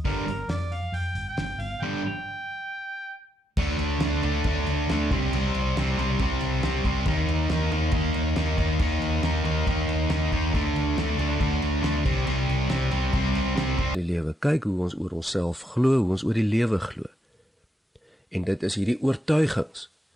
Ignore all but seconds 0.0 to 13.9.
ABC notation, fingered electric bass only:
X:1
M:4/4
L:1/8
Q:1/4=138
K:Dphr
V:1 name="Fingered electric bass" clef=bass
G,,, G,,, F,,2 F,, G,,, G,,, G,,, | z8 | D,, D,, D,, D,, D,, D,, D,, C,, | C,, C,, C,, C,, C,, C,, C,, C,, |
E,, E,, E,, E,, E,, E,, E,, E,, | E,, E,, E,, E,, E,, E,, E,, E,, | D,, D,, D,, D,, D,, D,, D,, C,, | C,, C,, C,, C,, C,, C,, C,, C,, |]